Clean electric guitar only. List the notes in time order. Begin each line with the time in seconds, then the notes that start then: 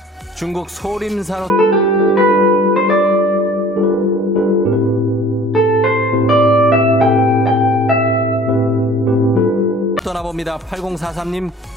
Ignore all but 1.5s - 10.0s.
1.59 A4
1.73 G4
2.17 B4
2.76 C5
2.90 D5
5.55 A4
5.84 C5
6.29 D5
6.72 E5
7.01 G5
7.47 G5
7.89 E5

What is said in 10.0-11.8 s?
떠나봅니다. 8043님,